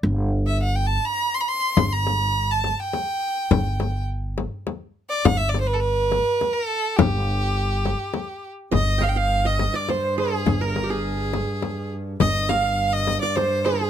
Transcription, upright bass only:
\new Staff \with { instrumentName = "Upright bass" } { \clef bass \time 3/4 \tempo 4 = 104 g,,2 r4 | g,,2 r4 | g,,2 r4 | g,,2 r4 |
g,,2 r4 | g,,2 r4 | g,,2 r4 | g,,2 r4 | }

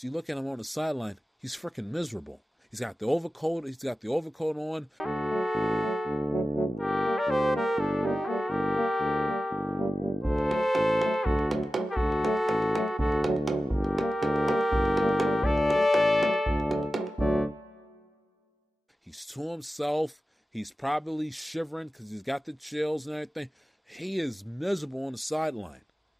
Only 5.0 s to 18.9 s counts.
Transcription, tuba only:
\new Staff \with { instrumentName = "Tuba" } { \clef bass \time 7/8 \tempo 4 = 121 d,4 a,,4 d,4. | g,,4 d,4 g,,4. | g,,4 d,4 g,,4. | d,4 a,,4 d,4. |
d,4 a,,4 d,4. | g,,4 d,4 g,,4. | d,4 a,,4 d,4. | d,8 r2. | }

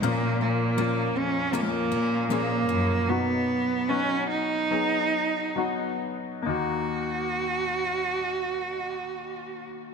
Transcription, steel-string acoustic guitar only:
\new Staff \with { instrumentName = "Steel-string acoustic guitar" } { \time 4/4 \key ees \minor \tempo 4 = 72 <bes, f'>4 bes4 <bes des' f'>8 des'8 <bes des' f'>8 bes8 | r1 | r1 | }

